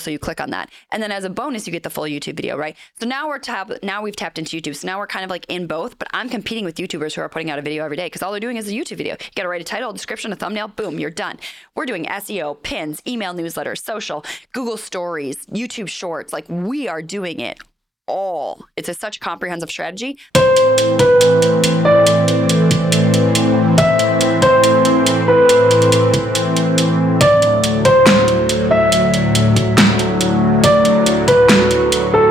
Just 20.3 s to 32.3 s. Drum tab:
HH |x-x-x-x-x-x-x---|x-x-x-x-x-x-x---|x-x-x-x-x-x-x---|x-xxx-x-x-x-x---|
SD |----------------|----------------|----------------|----------------|
BD |o-----o---------|------o---------|o-----o---------|------o---------|

HH |x-x-x-x-x-x-x---|x-x-x-x-x-x-x---|x-x-x-x-x-x-x---|
SD |--------o-------|--------o-------|--------o-------|
BD |o-----o---------|------o---------|o-----o---------|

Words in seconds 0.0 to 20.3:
So you click on that, and then as a bonus, you get the full YouTube video, right? So now we're tab, now we've tapped into YouTube. So now we're kind of like in both, but I'm competing with YouTubers who are putting out a video every day because all they're doing is a YouTube video. You got to write a title, a description, a thumbnail, boom, you're done. We're doing SEO, pins, email newsletters, social, Google stories, YouTube shorts. Like we are doing it all. It's a such comprehensive strategy.